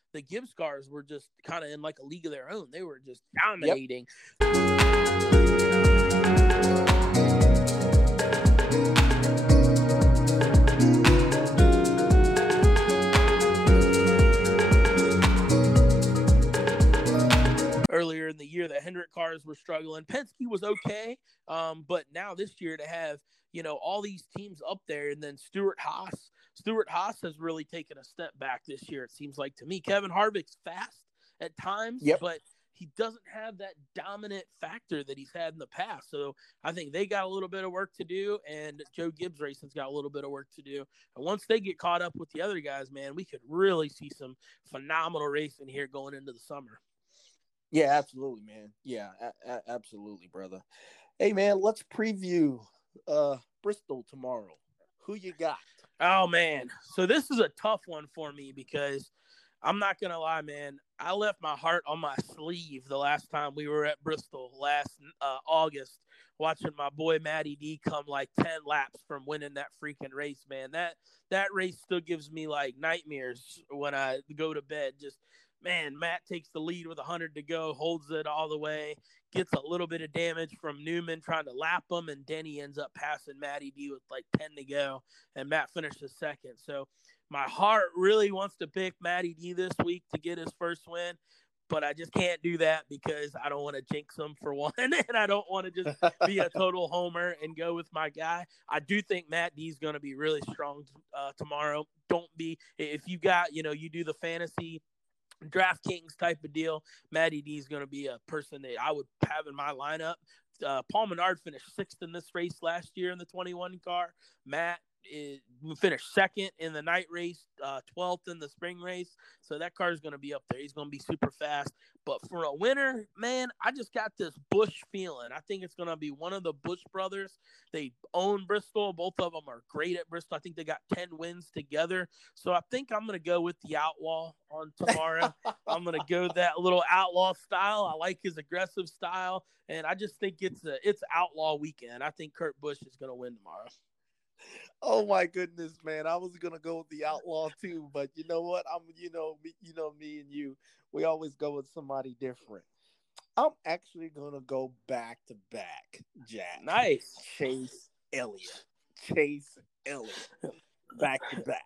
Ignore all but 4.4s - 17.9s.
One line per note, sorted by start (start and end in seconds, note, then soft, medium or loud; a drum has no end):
4.40 7.11 F#2 medium
4.40 4.53 F#3 medium
4.40 7.11 F#3 medium
4.40 4.54 C#4 medium
4.40 5.33 G#4 loud
4.40 7.11 G#4 medium
4.40 5.34 A#4 medium
4.40 11.02 A#4 medium
4.40 6.63 F5 medium
4.40 cross-stick loud
4.40 shaker soft
4.53 5.16 F#3 medium
4.53 5.17 C#4 medium
4.53 5.17 F4 medium
4.53 5.18 G#4 medium
4.53 5.18 C#5 medium
4.53 shaker medium
4.67 shaker soft
4.79 kick loud
4.79 clap loud
4.79 shaker medium
4.93 cross-stick loud
4.93 shaker medium
5.06 5.30 F#4 medium
5.06 5.30 G#4 medium
5.06 5.30 A#4 medium
5.06 5.30 F5 medium
5.06 shaker medium
5.20 shaker soft
5.31 6.15 F#3 medium
5.31 6.16 C#4 medium
5.31 6.16 F4 medium
5.31 5.45 F#4 medium
5.31 5.45 G#4 medium
5.31 6.16 G#4 medium
5.31 5.45 A#4 medium
5.31 6.27 A#4 loud
5.31 6.17 A#4 medium
5.31 5.45 F5 loud
5.31 kick loud
5.31 shaker medium
5.46 shaker medium
5.59 shaker medium
5.72 5.84 F#4 medium
5.72 5.84 G#4 medium
5.72 5.84 A#4 medium
5.72 5.84 F5 medium
5.72 shaker medium
5.84 kick loud
5.84 shaker medium
5.98 shaker soft
6.10 6.23 F#4 medium
6.10 6.24 G#4 medium
6.10 6.24 A#4 medium
6.10 6.24 F5 medium
6.10 shaker medium
6.24 7.15 F#4 medium
6.24 cross-stick loud
6.24 shaker medium
6.37 kick loud
6.37 shaker medium
6.50 cross-stick loud
6.50 shaker soft
6.61 7.14 F#3 medium
6.61 7.14 C#4 medium
6.61 7.15 G#4 medium
6.61 6.70 C5 medium
6.61 7.15 F5 medium
6.61 shaker medium
6.71 7.19 C#5 medium
6.76 shaker soft
6.88 7.13 A#5 medium
6.88 kick loud
6.88 clap loud
6.88 shaker medium
7.02 shaker medium
7.14 7.98 B2 medium
7.14 11.02 B2 medium
7.14 7.98 B3 medium
7.14 11.02 C#4 medium
7.14 7.99 C#4 medium
7.14 11.54 D#4 medium
7.14 7.99 D#4 medium
7.14 7.28 A#4 medium
7.14 7.99 A#4 loud
7.14 7.28 B4 medium
7.14 7.28 C#5 medium
7.14 7.28 D#5 medium
7.14 7.39 F#5 medium
7.14 shaker medium
7.29 shaker medium
7.41 7.54 A#4 medium
7.41 7.54 B4 medium
7.41 7.54 C#5 medium
7.41 7.54 D#5 loud
7.41 kick loud
7.41 shaker medium
7.55 shaker medium
7.68 shaker loud
7.80 7.92 A#4 medium
7.80 7.93 B4 medium
7.80 7.93 C#5 medium
7.80 7.93 D#5 medium
7.80 shaker medium
7.93 kick loud
7.93 shaker medium
8.07 shaker soft
8.19 8.32 A#4 medium
8.19 8.32 B4 medium
8.19 8.32 C#5 medium
8.19 8.32 D#5 medium
8.19 cross-stick medium
8.19 shaker medium
8.33 cross-stick loud
8.33 shaker medium
8.45 kick loud
8.45 shaker medium
8.59 cross-stick loud
8.59 shaker soft
8.70 9.34 B2 medium
8.70 9.34 B3 medium
8.70 9.34 C#4 medium
8.70 9.35 D#4 medium
8.70 9.35 A#4 medium
8.70 shaker medium
8.85 shaker soft
8.97 kick loud
8.97 clap loud
8.97 shaker medium
9.10 cross-stick loud
9.10 shaker medium
9.23 9.47 A#4 medium
9.23 9.47 B4 medium
9.23 9.48 C#5 medium
9.23 9.48 D#5 medium
9.23 shaker medium
9.37 shaker medium
9.48 10.33 B2 medium
9.48 10.33 B3 medium
9.48 10.33 C#4 medium
9.48 10.34 D#4 medium
9.48 9.63 A#4 loud
9.48 9.63 B4 medium
9.48 9.63 C#5 medium
9.48 10.34 C#5 loud
9.48 9.63 D#5 loud
9.48 kick loud
9.48 shaker medium
9.64 shaker medium
9.76 shaker medium
9.89 10.01 A#4 medium
9.89 10.01 B4 medium
9.89 10.01 C#5 medium
9.89 10.01 D#5 medium
9.89 shaker medium
10.01 kick loud
10.01 shaker medium
10.16 shaker soft
10.28 10.41 A#4 medium
10.28 10.41 B4 medium
10.28 10.41 C#5 medium
10.28 10.41 D#5 medium
10.28 shaker medium
10.41 cross-stick loud
10.41 shaker medium
10.54 kick loud
10.54 shaker medium
10.68 cross-stick loud
10.68 shaker soft
10.79 11.06 B2 medium
10.79 11.06 B3 medium
10.79 11.04 C#4 medium
10.79 11.05 D#4 medium
10.79 11.06 F4 medium
10.79 shaker medium
10.93 shaker soft
11.05 11.48 C#3 loud
11.05 11.48 C#4 medium
11.05 11.48 D#4 medium
11.05 11.49 F4 medium
11.05 11.49 B4 loud
11.05 kick loud
11.05 clap loud
11.05 shaker medium
11.19 shaker medium
11.32 11.45 F4 medium
11.32 11.45 B4 medium
11.32 11.45 C#5 medium
11.32 11.45 D#5 medium
11.32 cross-stick medium
11.32 shaker medium
11.46 shaker medium
11.57 15.46 F#2 medium
11.57 12.41 F#3 medium
11.57 15.46 F#3 medium
11.57 12.42 C#4 medium
11.57 12.13 F4 medium
11.57 11.71 F#4 medium
11.57 11.71 G#4 medium
11.57 15.46 G#4 medium
11.57 12.42 G#4 medium
11.57 11.71 A#4 medium
11.57 17.86 A#4 medium
11.57 12.43 A#4 medium
11.57 11.71 F5 loud
11.57 12.42 F5 medium
11.57 kick loud
11.57 shaker medium
11.72 shaker medium
11.85 shaker medium
11.98 12.10 F#4 medium
11.98 12.10 G#4 medium
11.98 12.10 A#4 medium
11.98 12.10 F5 medium
11.98 shaker medium
12.10 12.65 F#4 medium
12.10 kick loud
12.10 shaker medium
12.24 shaker soft
12.36 12.49 F#4 medium
12.36 12.49 G#4 medium
12.36 12.50 A#4 medium
12.36 12.50 F5 medium
12.36 cross-stick medium
12.36 shaker medium
12.50 cross-stick loud
12.50 shaker medium
12.63 13.70 G#4 loud
12.63 kick loud
12.63 shaker medium
12.76 cross-stick loud
12.76 shaker soft
12.88 13.51 F#3 medium
12.88 13.52 C#4 medium
12.88 13.52 F4 medium
12.88 13.52 G#4 medium
12.88 13.53 C#5 medium
12.88 shaker medium
13.02 shaker soft
13.14 kick loud
13.14 clap medium
13.14 shaker medium
13.28 cross-stick loud
13.28 shaker medium
13.40 13.65 F#4 medium
13.40 13.65 G#4 medium
13.40 13.65 A#4 medium
13.40 13.65 F5 medium
13.40 shaker medium
13.55 shaker medium
13.66 14.50 F#3 medium
13.66 14.50 C#4 medium
13.66 14.51 F4 medium
13.66 13.80 F#4 medium
13.66 13.80 G#4 medium
13.66 14.51 G#4 medium
13.66 13.80 A#4 medium
13.66 14.59 A#4 loud
13.66 13.74 B4 medium
13.66 13.80 F5 loud
13.66 kick loud
13.66 shaker medium
13.75 14.55 C#5 medium
13.81 shaker medium
13.94 shaker medium
14.06 14.19 F#4 medium
14.06 14.19 G#4 medium
14.06 14.19 A#4 medium
14.06 14.19 F5 medium
14.06 shaker medium
14.19 kick loud
14.19 shaker medium
14.33 shaker soft
14.45 14.58 F#4 medium
14.45 14.58 G#4 medium
14.45 14.58 A#4 medium
14.45 14.59 F5 medium
14.45 shaker medium
14.59 15.46 A#4 loud
14.59 cross-stick loud
14.59 shaker medium
14.71 kick loud
14.71 shaker medium
14.85 cross-stick loud
14.85 shaker soft
14.97 15.49 F#3 medium
14.97 15.50 C#4 medium
14.97 15.50 F4 medium
14.97 15.50 G#4 medium
14.97 15.05 A4 medium
14.97 shaker medium
15.06 15.50 A#4 medium
15.11 shaker soft
15.23 kick loud
15.23 clap loud
15.23 shaker medium
15.37 shaker medium
15.49 16.33 B2 loud
15.49 17.86 B2 medium
15.49 16.33 B3 medium
15.49 17.86 C#4 medium
15.49 15.63 D#4 medium
15.49 17.86 D#4 medium
15.49 16.34 D#4 medium
15.49 15.63 A#4 medium
15.49 16.34 A#4 medium
15.49 15.63 B4 medium
15.49 15.63 C#5 medium
15.49 16.34 C#5 loud
15.49 shaker medium
15.64 shaker medium
15.76 15.89 D#4 medium
15.76 15.89 A#4 medium
15.76 15.89 B4 medium
15.76 15.89 C#5 loud
15.76 kick loud
15.76 shaker medium
15.90 shaker medium
16.02 shaker medium
16.15 16.27 D#4 medium
16.15 16.27 A#4 medium
16.15 16.28 B4 medium
16.15 16.28 C#5 medium
16.15 shaker medium
16.28 kick loud
16.28 shaker medium
16.42 shaker soft
16.54 16.67 D#4 medium
16.54 16.67 A#4 medium
16.54 16.67 B4 medium
16.54 16.67 C#5 medium
16.54 cross-stick medium
16.54 shaker medium
16.67 cross-stick loud
16.67 shaker medium
16.80 kick loud
16.80 shaker medium
16.94 cross-stick loud
16.94 shaker soft
17.05 17.69 B2 medium
17.05 17.69 B3 medium
17.05 17.69 D#4 medium
17.05 17.70 A#4 medium
17.05 17.14 D5 medium
17.05 shaker medium
17.14 17.73 D#5 loud
17.19 shaker soft
17.31 kick loud
17.31 clap loud
17.31 shaker medium
17.45 cross-stick loud
17.45 shaker medium
17.58 17.82 D#4 medium
17.58 17.82 A#4 medium
17.58 17.83 B4 medium
17.58 17.83 C#5 medium
17.58 shaker medium
17.72 shaker medium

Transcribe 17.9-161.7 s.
earlier in the year. The Hendrick cars were struggling. Penske was okay, um, but now this year to have you know all these teams up there, and then Stewart-Haas. Stuart Haas has really taken a step back this year. It seems like to me. Kevin Harvick's fast at times, yep. but he doesn't have that dominant factor that he's had in the past. So I think they got a little bit of work to do, and Joe Gibbs Racing's got a little bit of work to do. And once they get caught up with the other guys, man, we could really see some phenomenal racing here going into the summer. Yeah, absolutely, man. Yeah, a- a- absolutely, brother. Hey, man, let's preview uh Bristol tomorrow. Who you got? Oh man, so this is a tough one for me because I'm not gonna lie, man. I left my heart on my sleeve the last time we were at Bristol last uh, August, watching my boy Matty D come like ten laps from winning that freaking race. Man, that that race still gives me like nightmares when I go to bed. Just man, Matt takes the lead with 100 to go, holds it all the way, gets a little bit of damage from Newman trying to lap him, and Denny ends up passing Matty D with like 10 to go, and Matt finishes second. So my heart really wants to pick Matty D this week to get his first win. But I just can't do that because I don't want to jinx him for one, and I don't want to just be a total homer and go with my guy. I do think Matt D is going to be really strong uh, tomorrow. Don't be if you got you know you do the fantasy DraftKings type of deal. Matty D is going to be a person that I would have in my lineup. Uh, Paul Menard finished sixth in this race last year in the 21 car. Matt is, we finished second in the night race, uh, 12th in the spring race. So that car is going to be up there. He's going to be super fast. But for a winner, man, I just got this Busch feeling. I think it's going to be one of the Busch brothers. They own Bristol. Both of them are great at Bristol. I think they got 10 wins together. So I think I'm going to go with the Outlaw on tomorrow. I'm going to go that little Outlaw style. I like his aggressive style. And I just think it's a it's Outlaw weekend. I think Kurt Busch is going to win tomorrow. Oh my goodness, man! I was gonna go with the outlaw too, but you know what? I'm, you know, me, you know, me and you, we always go with somebody different. I'm actually gonna go back to back, Jack. Nice, Chase Elliott. Chase Elliott. Back to back.